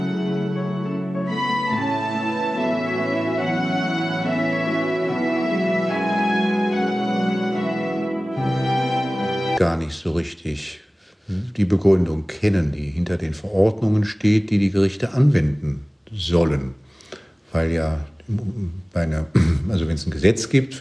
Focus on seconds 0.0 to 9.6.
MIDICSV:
0, 0, Header, 1, 9, 480
1, 0, Start_track
1, 0, Key_signature, 3, "major"
1, 0, Tempo, 884956
1, 939, Tempo, 843882
1, 940, Time_signature, 4, 2, 24, 8
1, 1899, Tempo, 824176
1, 5483, End_track
2, 0, Start_track
2, 0, Title_t, "Violin section"
2, 0, Program_c, 0, 48
2, 0, Note_on_c, 0, 78, 49
2, 464, Note_off_c, 0, 78, 0
2, 703, Note_on_c, 0, 83, 50
2, 923, Note_off_c, 0, 83, 0
2, 944, Note_on_c, 0, 81, 58
2, 1421, Note_on_c, 0, 76, 53
2, 1424, Note_off_c, 0, 81, 0
2, 1896, Note_on_c, 0, 78, 63
2, 1900, Note_off_c, 0, 76, 0
2, 2374, Note_off_c, 0, 78, 0
2, 2384, Note_on_c, 0, 76, 59
2, 2859, Note_off_c, 0, 76, 0
2, 2865, Note_on_c, 0, 76, 63
2, 3337, Note_off_c, 0, 76, 0
2, 3353, Note_on_c, 0, 80, 68
2, 3832, Note_on_c, 0, 78, 59
2, 3835, Note_off_c, 0, 80, 0
2, 4309, Note_on_c, 0, 76, 55
2, 4313, Note_off_c, 0, 78, 0
2, 4549, Note_off_c, 0, 76, 0
2, 4781, Note_on_c, 0, 79, 65
2, 5234, Note_off_c, 0, 79, 0
2, 5247, Note_on_c, 0, 79, 64
2, 5483, Note_off_c, 0, 79, 0
2, 5483, End_track
3, 0, Start_track
3, 0, Title_t, "Violin section"
3, 0, Program_c, 1, 48
3, 697, Note_on_c, 1, 83, 49
3, 920, Note_off_c, 1, 83, 0
3, 936, Note_on_c, 1, 81, 54
3, 1413, Note_on_c, 1, 76, 53
3, 1419, Note_off_c, 1, 81, 0
3, 1891, Note_on_c, 1, 78, 53
3, 1896, Note_off_c, 1, 76, 0
3, 2382, Note_off_c, 1, 78, 0
3, 2384, Note_on_c, 1, 76, 52
3, 2853, Note_off_c, 1, 76, 0
3, 2860, Note_on_c, 1, 76, 54
3, 3335, Note_off_c, 1, 76, 0
3, 3342, Note_on_c, 1, 80, 61
3, 3825, Note_on_c, 1, 78, 48
3, 3829, Note_off_c, 1, 80, 0
3, 4307, Note_on_c, 1, 76, 45
3, 4309, Note_off_c, 1, 78, 0
3, 4548, Note_off_c, 1, 76, 0
3, 4782, Note_on_c, 1, 79, 56
3, 5235, Note_off_c, 1, 79, 0
3, 5258, Note_on_c, 1, 79, 58
3, 5483, Note_off_c, 1, 79, 0
3, 5483, End_track
4, 0, Start_track
4, 0, Title_t, "French horn section"
4, 0, Program_c, 2, 60
4, 933, Note_on_c, 2, 64, 43
4, 935, Note_on_c, 2, 61, 42
4, 2843, Note_off_c, 2, 64, 0
4, 2844, Note_off_c, 2, 61, 0
4, 2867, Note_on_c, 2, 59, 45
4, 2867, Note_on_c, 2, 66, 48
4, 4685, Note_off_c, 2, 59, 0
4, 4685, Note_off_c, 2, 66, 0
4, 4784, Note_on_c, 2, 71, 48
4, 4786, Note_on_c, 2, 64, 45
4, 5483, Note_off_c, 2, 64, 0
4, 5483, Note_off_c, 2, 71, 0
4, 5483, End_track
5, 0, Start_track
5, 0, Title_t, "Harp"
5, 0, Program_c, 3, 46
5, 0, Note_on_c, 3, 42, 43
5, 0, Note_on_c, 3, 49, 30
5, 0, Note_on_c, 3, 57, 30
5, 0, Note_on_c, 3, 69, 35
5, 0, Note_on_c, 3, 73, 31
5, 130, Note_off_c, 3, 57, 0
5, 137, Note_on_c, 3, 57, 27
5, 293, Note_off_c, 3, 73, 0
5, 300, Note_on_c, 3, 73, 30
5, 454, Note_off_c, 3, 69, 0
5, 461, Note_on_c, 3, 69, 28
5, 614, Note_off_c, 3, 73, 0
5, 621, Note_on_c, 3, 73, 31
5, 774, Note_off_c, 3, 57, 0
5, 781, Note_on_c, 3, 57, 28
5, 938, Note_on_c, 3, 45, 46
5, 958, Note_off_c, 3, 42, 0
5, 958, Note_off_c, 3, 49, 0
5, 1091, Note_off_c, 3, 57, 0
5, 1098, Note_on_c, 3, 57, 33
5, 1255, Note_on_c, 3, 64, 35
5, 1408, Note_off_c, 3, 69, 0
5, 1415, Note_on_c, 3, 69, 37
5, 1572, Note_off_c, 3, 73, 0
5, 1579, Note_on_c, 3, 73, 35
5, 1730, Note_off_c, 3, 64, 0
5, 1737, Note_on_c, 3, 64, 36
5, 1896, Note_on_c, 3, 52, 34
5, 2049, Note_off_c, 3, 57, 0
5, 2056, Note_on_c, 3, 57, 35
5, 2212, Note_off_c, 3, 64, 0
5, 2219, Note_on_c, 3, 64, 34
5, 2374, Note_off_c, 3, 69, 0
5, 2381, Note_on_c, 3, 69, 37
5, 2534, Note_off_c, 3, 73, 0
5, 2541, Note_on_c, 3, 73, 40
5, 2698, Note_off_c, 3, 64, 0
5, 2705, Note_on_c, 3, 64, 35
5, 2866, Note_on_c, 3, 47, 47
5, 2886, Note_off_c, 3, 57, 0
5, 2886, Note_off_c, 3, 73, 0
5, 2887, Note_off_c, 3, 52, 0
5, 2887, Note_off_c, 3, 69, 0
5, 2888, Note_off_c, 3, 45, 0
5, 3028, Note_on_c, 3, 54, 34
5, 3177, Note_off_c, 3, 64, 0
5, 3184, Note_on_c, 3, 64, 35
5, 3342, Note_on_c, 3, 66, 40
5, 3505, Note_on_c, 3, 76, 38
5, 3657, Note_off_c, 3, 64, 0
5, 3664, Note_on_c, 3, 64, 38
5, 3826, Note_on_c, 3, 59, 38
5, 3981, Note_off_c, 3, 54, 0
5, 3988, Note_on_c, 3, 54, 35
5, 4140, Note_off_c, 3, 64, 0
5, 4147, Note_on_c, 3, 64, 35
5, 4301, Note_off_c, 3, 66, 0
5, 4308, Note_on_c, 3, 66, 40
5, 4460, Note_off_c, 3, 76, 0
5, 4467, Note_on_c, 3, 76, 40
5, 4618, Note_off_c, 3, 64, 0
5, 4625, Note_on_c, 3, 64, 36
5, 4782, Note_on_c, 3, 48, 48
5, 4803, Note_off_c, 3, 47, 0
5, 4803, Note_off_c, 3, 54, 0
5, 4803, Note_off_c, 3, 66, 0
5, 4933, Note_off_c, 3, 59, 0
5, 4940, Note_on_c, 3, 59, 34
5, 5085, Note_off_c, 3, 64, 0
5, 5092, Note_on_c, 3, 64, 37
5, 5257, Note_on_c, 3, 71, 38
5, 5407, Note_off_c, 3, 76, 0
5, 5414, Note_on_c, 3, 76, 40
5, 5483, Note_off_c, 3, 48, 0
5, 5483, Note_off_c, 3, 59, 0
5, 5483, Note_off_c, 3, 64, 0
5, 5483, Note_off_c, 3, 71, 0
5, 5483, Note_off_c, 3, 76, 0
5, 5483, End_track
6, 0, Start_track
6, 0, Title_t, "Viola section"
6, 0, Program_c, 4, 48
6, 0, Note_on_c, 4, 57, 44
6, 0, Note_on_c, 4, 64, 41
6, 804, Note_off_c, 4, 57, 0
6, 804, Note_off_c, 4, 64, 0
6, 931, Note_on_c, 4, 64, 43
6, 933, Note_on_c, 4, 61, 45
6, 1160, Note_off_c, 4, 61, 0
6, 1179, Note_on_c, 4, 59, 46
6, 1394, Note_off_c, 4, 64, 0
6, 1421, Note_off_c, 4, 59, 0
6, 1422, Note_on_c, 4, 66, 41
6, 1423, Note_on_c, 4, 57, 46
6, 1663, Note_off_c, 4, 57, 0
6, 1667, Note_on_c, 4, 61, 42
6, 1900, Note_off_c, 4, 66, 0
6, 1900, Note_on_c, 4, 64, 45
6, 2374, Note_off_c, 4, 61, 0
6, 2377, Note_off_c, 4, 64, 0
6, 2384, Note_on_c, 4, 64, 46
6, 2385, Note_on_c, 4, 61, 43
6, 2623, Note_off_c, 4, 64, 0
6, 2623, Note_on_c, 4, 66, 43
6, 2855, Note_on_c, 4, 59, 48
6, 2860, Note_off_c, 4, 61, 0
6, 2860, Note_on_c, 4, 64, 51
6, 2867, Note_off_c, 4, 66, 0
6, 3101, Note_on_c, 4, 56, 46
6, 3102, Note_off_c, 4, 59, 0
6, 3822, Note_off_c, 4, 64, 0
6, 3829, Note_on_c, 4, 64, 49
6, 4064, Note_on_c, 4, 62, 49
6, 4067, Note_off_c, 4, 64, 0
6, 4308, Note_off_c, 4, 62, 0
6, 4311, Note_on_c, 4, 64, 46
6, 4783, Note_off_c, 4, 56, 0
6, 4791, Note_on_c, 4, 55, 50
6, 5023, Note_on_c, 4, 60, 46
6, 5025, Note_off_c, 4, 55, 0
6, 5254, Note_off_c, 4, 64, 0
6, 5256, Note_off_c, 4, 60, 0
6, 5261, Note_on_c, 4, 64, 48
6, 5264, Note_on_c, 4, 59, 45
6, 5483, Note_off_c, 4, 59, 0
6, 5483, Note_off_c, 4, 64, 0
6, 5483, End_track
7, 0, Start_track
7, 0, Title_t, "Cello section"
7, 0, Program_c, 5, 48
7, 0, Note_on_c, 5, 42, 45
7, 701, Note_on_c, 5, 59, 40
7, 704, Note_off_c, 5, 42, 0
7, 921, Note_off_c, 5, 59, 0
7, 937, Note_on_c, 5, 57, 43
7, 1420, Note_off_c, 5, 57, 0
7, 1422, Note_on_c, 5, 52, 46
7, 1900, Note_off_c, 5, 52, 0
7, 1903, Note_on_c, 5, 54, 50
7, 2385, Note_on_c, 5, 52, 51
7, 2387, Note_off_c, 5, 54, 0
7, 2865, Note_off_c, 5, 52, 0
7, 2872, Note_on_c, 5, 52, 53
7, 3341, Note_off_c, 5, 52, 0
7, 3351, Note_on_c, 5, 56, 51
7, 3833, Note_off_c, 5, 56, 0
7, 3834, Note_on_c, 5, 54, 47
7, 4313, Note_on_c, 5, 52, 43
7, 4314, Note_off_c, 5, 54, 0
7, 4551, Note_off_c, 5, 52, 0
7, 4783, Note_on_c, 5, 55, 54
7, 5235, Note_off_c, 5, 55, 0
7, 5259, Note_on_c, 5, 55, 48
7, 5483, Note_off_c, 5, 55, 0
7, 5483, End_track
8, 0, Start_track
8, 0, Title_t, "Grand piano"
8, 0, Program_c, 6, 0
8, 0, Control_c, 6, 64, 127
8, 0, Note_on_c, 6, 42, 39
8, 0, Note_on_c, 6, 49, 30
8, 0, Note_on_c, 6, 57, 29
8, 127, Note_off_c, 6, 57, 0
8, 221, Note_on_c, 6, 57, 30
8, 366, Note_off_c, 6, 49, 0
8, 461, Note_on_c, 6, 49, 28
8, 607, Note_off_c, 6, 57, 0
8, 703, Note_on_c, 6, 57, 28
8, 846, Note_off_c, 6, 49, 0
8, 930, Note_on_c, 6, 33, 42
8, 939, Note_off_c, 6, 57, 0
8, 951, Control_c, 6, 64, 0
8, 954, Note_off_c, 6, 42, 0
8, 1033, Control_c, 6, 64, 127
8, 1168, Note_on_c, 6, 57, 32
8, 1408, Note_on_c, 6, 40, 33
8, 1560, Note_off_c, 6, 57, 0
8, 1648, Note_on_c, 6, 57, 32
8, 1798, Note_off_c, 6, 40, 0
8, 1872, Note_off_c, 6, 33, 0
8, 1894, Note_on_c, 6, 40, 36
8, 2038, Note_off_c, 6, 57, 0
8, 2135, Note_on_c, 6, 57, 33
8, 2285, Note_off_c, 6, 40, 0
8, 2372, Note_on_c, 6, 40, 34
8, 2528, Note_off_c, 6, 57, 0
8, 2620, Note_on_c, 6, 57, 33
8, 2767, Note_off_c, 6, 40, 0
8, 2865, Note_off_c, 6, 57, 0
8, 2870, Note_on_c, 6, 35, 45
8, 2880, Control_c, 6, 64, 0
8, 2973, Control_c, 6, 64, 127
8, 3108, Note_on_c, 6, 54, 33
8, 3347, Note_on_c, 6, 42, 33
8, 3493, Note_off_c, 6, 54, 0
8, 3589, Note_on_c, 6, 54, 33
8, 3735, Note_off_c, 6, 42, 0
8, 3809, Note_off_c, 6, 35, 0
8, 3828, Note_on_c, 6, 42, 38
8, 3976, Note_off_c, 6, 54, 0
8, 4067, Note_on_c, 6, 54, 34
8, 4215, Note_off_c, 6, 42, 0
8, 4306, Note_on_c, 6, 42, 34
8, 4453, Note_off_c, 6, 54, 0
8, 4549, Note_on_c, 6, 54, 34
8, 4689, Note_off_c, 6, 42, 0
8, 4780, Note_on_c, 6, 36, 43
8, 4786, Note_off_c, 6, 54, 0
8, 4797, Control_c, 6, 64, 0
8, 4885, Control_c, 6, 64, 127
8, 5013, Note_on_c, 6, 59, 35
8, 5259, Note_on_c, 6, 43, 34
8, 5399, Note_off_c, 6, 59, 0
8, 5483, Note_off_c, 6, 36, 0
8, 5483, Note_off_c, 6, 43, 0
8, 5483, End_track
9, 0, Start_track
9, 0, Title_t, "Double bass section"
9, 0, Program_c, 7, 48
9, 932, Note_on_c, 7, 33, 48
9, 2842, Note_off_c, 7, 33, 0
9, 2864, Note_on_c, 7, 35, 48
9, 4782, Note_on_c, 7, 36, 49
9, 4784, Note_off_c, 7, 35, 0
9, 5483, Note_off_c, 7, 36, 0
9, 5483, End_track
0, 0, End_of_file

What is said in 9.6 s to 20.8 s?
gar nicht so richtig die Begründung kennen, die hinter den Verordnungen steht, die die Gerichte anwenden sollen. Weil ja bei einer, also wenn es ein Gesetz gibt,